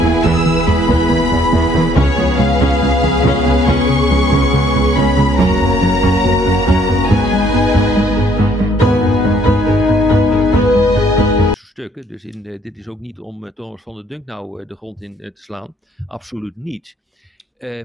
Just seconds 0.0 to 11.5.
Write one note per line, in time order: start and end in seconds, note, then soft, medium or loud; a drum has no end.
0.00 1.98 E1 medium
0.00 0.10 E2 soft
0.00 0.16 E2 medium
0.00 1.79 B3 medium
0.00 1.92 B3 medium
0.00 1.79 E4 medium
0.00 1.96 E4 medium
0.00 0.16 E4 medium
0.00 1.92 G#4 medium
0.00 1.92 B4 medium
0.00 1.93 B4 medium
0.00 0.24 G#5 medium
0.04 0.12 A#3 soft
0.24 0.32 E2 medium
0.24 0.37 E2 medium
0.24 0.37 E3 medium
0.24 0.45 B3 medium
0.24 0.67 E6 medium
0.24 taiko medium
0.46 0.59 E3 medium
0.67 0.75 E2 soft
0.67 0.80 E2 medium
0.67 0.80 G#3 medium
0.67 0.77 B3 medium
0.67 1.96 B5 medium
0.88 0.96 E2 medium
0.88 1.01 E2 medium
0.88 1.02 E3 medium
0.88 1.09 B3 medium
0.88 taiko medium
1.09 1.18 E2 soft
1.09 1.22 E3 medium
1.09 1.20 A#3 soft
1.09 1.23 B3 medium
1.31 1.44 E2 medium
1.31 1.40 E2 medium
1.31 1.41 B3 medium
1.31 1.44 E4 medium
1.52 1.66 E2 medium
1.52 1.61 E2 medium
1.52 1.66 E3 medium
1.52 1.73 B3 medium
1.74 1.82 E2 medium
1.74 1.88 E3 medium
1.74 1.83 A#3 soft
1.74 1.87 B3 medium
1.95 2.04 C#2 medium
1.95 5.40 C#2 medium
1.95 2.10 C#2 medium
1.95 2.09 C#3 medium
1.95 5.35 B3 medium
1.95 2.16 C#4 medium
1.95 7.10 C#4 medium
1.95 7.07 C#4 medium
1.95 5.39 G#4 medium
1.95 5.35 G#4 medium
1.95 5.35 B4 medium
1.95 7.10 C#5 medium
1.95 2.38 C#5 medium
1.95 taiko medium
2.17 2.25 C#2 medium
2.17 2.31 C#2 medium
2.17 2.31 F3 medium
2.17 2.26 B3 soft
2.38 2.46 C#2 medium
2.38 2.52 C#3 medium
2.38 2.52 G#3 medium
2.38 2.48 C#4 soft
2.38 3.67 F5 medium
2.60 2.68 C#2 medium
2.60 2.73 C#2 medium
2.60 2.73 C#3 medium
2.60 2.81 C#4 medium
2.60 taiko medium
2.82 2.90 C#2 soft
2.82 2.95 C#2 medium
2.82 2.95 B3 medium
2.82 2.91 B3 soft
3.03 3.11 C#2 soft
3.03 3.16 C#2 medium
3.03 3.16 F3 medium
3.03 3.11 C#4 soft
3.23 3.31 C#2 medium
3.23 3.38 C#2 medium
3.23 3.37 C#3 medium
3.23 3.45 C#4 medium
3.23 taiko medium
3.45 3.53 C#2 soft
3.45 3.60 C#2 medium
3.45 3.58 B3 medium
3.45 3.56 B3 medium
3.66 3.75 C#2 medium
3.66 3.81 C#2 medium
3.66 3.80 C#3 medium
3.66 3.88 C#4 medium
3.66 4.95 C#6 medium
3.66 taiko medium
3.89 4.02 C#3 medium
4.10 4.18 C#2 soft
4.10 4.24 C#2 medium
4.10 4.23 F3 medium
4.10 4.19 C#4 medium
4.31 4.39 C#2 medium
4.31 4.45 C#2 medium
4.31 4.44 C#3 medium
4.31 4.52 C#4 medium
4.31 taiko medium
4.52 4.60 C#2 soft
4.52 4.66 C#3 medium
4.52 4.66 G#3 medium
4.52 4.62 B3 soft
4.74 4.82 C#2 soft
4.74 4.88 C#2 soft
4.74 4.87 B3 soft
4.74 4.84 C#4 soft
4.96 5.04 C#2 medium
4.96 5.09 C#2 medium
4.96 5.09 C#3 medium
4.96 5.16 C#4 medium
4.96 5.39 B5 medium
5.17 5.25 C#2 soft
5.17 5.31 C#3 medium
5.17 5.30 G#3 medium
5.17 5.26 B3 soft
5.38 7.12 F#1 medium
5.38 5.47 F#2 medium
5.38 5.52 F#2 medium
5.38 5.52 F#3 medium
5.38 7.10 A#3 medium
5.38 7.07 A#3 medium
5.38 5.59 C#4 medium
5.38 7.10 F#4 medium
5.38 7.07 F#4 soft
5.38 7.07 A#4 medium
5.38 7.07 A#5 loud
5.38 taiko medium
5.60 5.68 F#2 soft
5.60 5.73 F#2 soft
5.60 5.73 A#3 medium
5.60 5.68 B3 soft
5.81 5.90 F#2 soft
5.81 5.95 F#3 medium
5.81 5.89 C#4 soft
5.81 5.94 C#4 medium
6.02 6.11 F#2 medium
6.02 6.16 F#2 medium
6.02 6.16 F#3 medium
6.02 6.23 C#4 medium
6.02 taiko medium
6.23 6.33 F#2 soft
6.23 6.38 F#2 medium
6.23 6.31 B3 soft
6.23 6.37 F#4 medium
6.45 6.54 F#2 soft
6.45 6.60 F#2 soft
6.45 6.59 A#3 medium
6.45 6.53 C#4 soft
6.66 6.75 F#2 medium
6.66 6.80 F#2 medium
6.66 6.80 F#3 medium
6.66 6.87 C#4 medium
6.66 taiko medium
6.88 6.97 F#2 soft
6.88 7.02 F#2 medium
6.88 6.96 B3 soft
6.88 7.02 F#4 soft
7.09 8.81 G#1 medium
7.09 7.18 G#2 medium
7.09 7.23 G#2 medium
7.09 7.23 G#3 medium
7.09 8.78 B3 medium
7.09 7.30 B3 medium
7.09 8.50 B3 soft
7.09 8.79 D#4 medium
7.09 8.62 D#4 soft
7.09 8.50 D#4 soft
7.09 8.79 G#4 medium
7.09 8.79 B4 medium
7.09 8.62 B4 medium
7.09 8.62 D#5 soft
7.09 8.39 G#5 medium
7.09 taiko medium
7.33 7.46 G#3 medium
7.52 7.61 G#2 soft
7.52 7.67 G#2 medium
7.52 7.60 B3 soft
7.52 7.66 B3 medium
7.73 7.83 G#2 medium
7.73 7.88 G#2 medium
7.73 7.87 G#3 medium
7.73 7.94 B3 soft
7.73 taiko medium
7.95 8.04 G#2 soft
7.95 8.09 G#3 medium
7.95 8.03 A#3 soft
7.95 8.09 D#4 soft
8.16 8.25 G#2 soft
8.16 8.30 G#2 soft
8.16 8.24 B3 soft
8.16 8.30 G#4 soft
8.37 8.47 G#2 medium
8.37 8.52 G#2 medium
8.37 8.51 G#3 medium
8.37 8.58 B3 medium
8.58 8.68 G#2 soft
8.58 8.73 G#3 medium
8.58 8.66 A#3 soft
8.58 8.73 D#4 soft
8.79 9.02 G#1 medium
8.79 11.54 G#1 medium
8.79 9.02 G#2 medium
8.79 8.95 G#2 loud
8.79 8.94 G#3 medium
8.79 9.00 B3 medium
8.79 11.54 B3 medium
8.79 9.22 B3 medium
8.79 11.54 D#4 medium
8.79 11.54 G#4 medium
8.79 9.00 B4 medium
8.79 11.54 B4 medium
8.79 11.54 G#5 medium
8.79 taiko medium
9.01 9.11 G#2 soft
9.01 9.16 G#2 medium
9.01 9.09 B3 soft
9.01 9.16 B3 medium
9.01 9.09 A#4 soft
9.01 taiko low soft
9.23 9.32 G#1 soft
9.23 9.32 G#2 soft
9.23 9.38 G#3 medium
9.23 9.31 B3 soft
9.23 9.37 D#4 medium
9.23 10.54 D#4 medium
9.23 9.31 B4 soft
9.23 taiko low soft
9.44 9.54 G#2 medium
9.44 9.59 G#2 medium
9.44 9.59 G#3 medium
9.44 9.65 B3 medium
9.44 9.65 B4 medium
9.44 taiko medium
9.66 9.75 G#1 soft
9.66 9.75 G#2 soft
9.66 9.81 G#2 medium
9.66 9.74 B3 soft
9.66 9.80 G#4 medium
9.66 9.74 A#4 soft
9.88 9.97 G#2 soft
9.88 10.02 G#2 medium
9.88 9.96 B3 soft
9.88 10.02 B3 medium
9.88 9.96 B4 soft
10.09 10.18 G#1 medium
10.09 10.18 G#2 medium
10.09 10.23 G#2 medium
10.09 10.23 G#3 medium
10.09 10.30 B3 medium
10.09 10.30 B4 medium
10.09 taiko medium
10.31 10.40 G#2 soft
10.31 10.45 G#2 medium
10.31 10.40 B3 soft
10.31 10.45 G#4 medium
10.31 10.39 A#4 soft
10.53 10.61 G#1 medium
10.53 10.61 G#2 medium
10.53 10.67 G#2 medium
10.53 10.66 G#3 medium
10.53 10.73 B3 medium
10.53 10.73 B4 medium
10.53 10.96 B4 medium
10.53 11.35 D#5 medium
10.53 taiko medium
10.75 10.88 G#3 medium
10.75 taiko low soft
10.95 11.04 G#1 soft
10.95 11.03 G#2 soft
10.95 11.09 G#2 medium
10.95 11.04 B3 medium
10.95 11.09 B3 medium
10.95 11.54 G#4 medium
10.95 11.04 B4 soft
11.17 11.26 G#2 medium
11.17 11.30 G#2 medium
11.17 11.30 G#3 medium
11.17 11.38 B3 medium
11.17 11.37 B4 medium
11.17 taiko medium
11.39 11.47 G#1 soft
11.39 11.47 G#2 soft
11.39 11.52 G#3 medium
11.39 11.47 B3 medium
11.39 11.52 D#4 medium
11.39 11.47 A#4 medium
11.39 11.54 B4 medium
11.39 taiko low medium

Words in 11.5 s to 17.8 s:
soort stukken. Dus in, eh, dit is ook niet om eh, Thomas van der Dunk nou eh, de grond in te slaan. Absoluut niet. Eh,